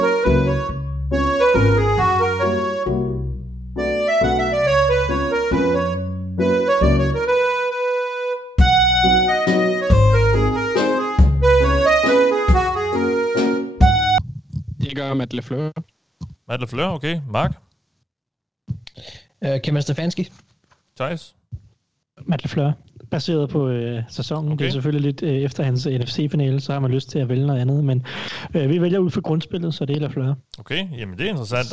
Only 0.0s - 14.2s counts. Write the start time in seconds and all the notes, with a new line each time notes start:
0.02 A#4
0.23 C#2 F#3 A#3 C#4 E4 B4
0.47 C#5
0.69 C#2
1.11 G#3 B3 C#4 F4 C#5
1.40 B4
1.54 G#1 G#3 B3 C#4 F4 A#4
1.76 G#4
1.98 F#2 F#4
2.20 A#4
2.40 G3 A#3 E4 F#4 C#5
2.86 C2 G3 A#3 E4 F#4
3.32 B1
3.76 A3 B3 D4 F#4 D5
4.08 E5
4.21 B1 A3 B3 D4 F#4 F#5
4.39 E5
4.52 D5
4.65 C#2 C#5
4.89 B4
5.08 G#3 B3 C#4 F4 C#5
5.31 A#4
5.51 F2 G#3 B3 C#4 F4 B4
5.74 C#5
5.94 F#2
6.37 F#3 A#3 C#4 E4 B4
6.68 C#5
6.81 C#2 F#3 A#3 C#4 E4 D5
6.99 C#5
7.15 A#4
7.27 B4
7.71 B4
8.58 B1 F#5, kick, closed hi-hat
9.02 F#3 B3 D#4 F#4, closed hi-hat
9.28 D#5
9.46 F#3 B3 D#4 F#4 D#5, snare, closed hi-hat
9.81 C#5
9.90 G#1 C5, kick, closed hi-hat
10.13 A#4
10.33 G#3 C4 D#4 G#4, closed hi-hat
10.55 A#4
10.75 G#3 C4 D#4 G#4 C5, snare, closed hi-hat
10.98 G#4
11.18 C#2, kick, closed hi-hat
11.42 B4
11.60 B3 C#4 E4 G#4 C#5, closed hi-hat
11.86 D#5
12.03 B3 C#4 E4 G#4, snare, closed hi-hat
12.08 B4
12.31 G#4
12.48 F#2, kick, closed hi-hat
12.54 F#4
12.75 G#4
12.92 A#3 C#4 F#4 A#4, closed hi-hat
13.34 A#3 C#4 F#4 A#4, snare, closed hi-hat
13.80 G#2 F#5, kick, closed hi-hat